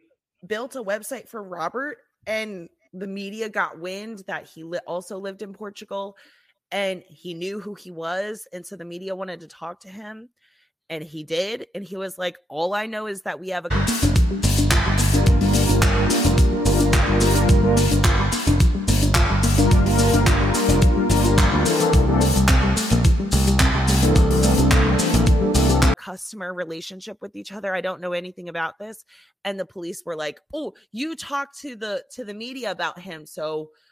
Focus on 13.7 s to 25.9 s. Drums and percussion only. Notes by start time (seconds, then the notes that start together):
13.87 open hi-hat, cabasa, shaker
14.02 closed hi-hat, cabasa, shaker
14.16 kick, closed hi-hat, cabasa, shaker
14.43 open hi-hat, cabasa, shaker
14.57 closed hi-hat, cabasa, shaker
14.71 kick, clap, closed hi-hat, cabasa, shaker
14.98 open hi-hat, cabasa, shaker
15.14 closed hi-hat, cabasa, shaker
15.26 kick, closed hi-hat, cabasa, shaker
15.41 open hi-hat
15.53 open hi-hat, cabasa, shaker
15.69 closed hi-hat, cabasa, shaker
15.82 kick, clap, closed hi-hat, cabasa, shaker
16.10 open hi-hat, cabasa, shaker
16.24 closed hi-hat, cabasa, shaker
16.38 kick, closed hi-hat, cabasa, shaker
16.66 open hi-hat, cabasa, shaker
16.80 closed hi-hat, cabasa, shaker
16.93 kick, clap, closed hi-hat, cabasa, shaker
17.21 open hi-hat, cabasa, shaker
17.35 closed hi-hat, cabasa, shaker
17.49 kick, closed hi-hat, cabasa, shaker
17.77 open hi-hat, cabasa, shaker
17.91 closed hi-hat, cabasa, shaker
18.04 kick, clap, closed hi-hat, cabasa, shaker
18.32 open hi-hat, cabasa, shaker
18.47 closed hi-hat, cabasa, shaker
18.60 kick, closed hi-hat, cabasa, shaker
18.88 open hi-hat, cabasa, shaker
19.02 closed hi-hat, cabasa, shaker
19.15 kick, clap, closed hi-hat, cabasa, shaker
19.43 open hi-hat, cabasa, shaker
19.58 closed hi-hat, cabasa, shaker
19.71 kick, closed hi-hat, cabasa, shaker
19.86 open hi-hat
19.99 open hi-hat, cabasa, shaker
20.14 closed hi-hat, cabasa, shaker
20.27 kick, clap, closed hi-hat, cabasa, shaker
20.54 open hi-hat, cabasa, shaker
20.69 closed hi-hat, cabasa, shaker
20.82 kick, closed hi-hat, cabasa, shaker
21.10 open hi-hat, cabasa, shaker
21.24 closed hi-hat, cabasa, shaker
21.38 kick, clap, closed hi-hat, cabasa, shaker
21.66 open hi-hat, cabasa, shaker
21.80 closed hi-hat, cabasa, shaker
21.93 kick, closed hi-hat, cabasa, shaker
22.21 open hi-hat, cabasa, shaker
22.36 closed hi-hat, cabasa, shaker
22.48 kick, clap, closed hi-hat, cabasa, shaker
22.77 open hi-hat, cabasa, shaker
22.90 closed hi-hat, cabasa, shaker
23.05 kick, closed hi-hat, cabasa, shaker
23.32 open hi-hat, cabasa, shaker
23.47 closed hi-hat, cabasa, shaker
23.60 kick, clap, closed hi-hat, cabasa, shaker
23.88 open hi-hat, cabasa, shaker
24.02 closed hi-hat, cabasa, shaker
24.16 kick, closed hi-hat, cabasa, shaker
24.31 open hi-hat
24.43 open hi-hat, cabasa, shaker
24.58 closed hi-hat, cabasa, shaker
24.71 kick, clap, closed hi-hat, cabasa, shaker
24.99 open hi-hat, cabasa, shaker
25.13 closed hi-hat, cabasa, shaker
25.26 kick, closed hi-hat, cabasa, shaker
25.55 open hi-hat, cabasa, shaker
25.69 closed hi-hat, cabasa, shaker
25.82 kick, clap, closed hi-hat, cabasa, shaker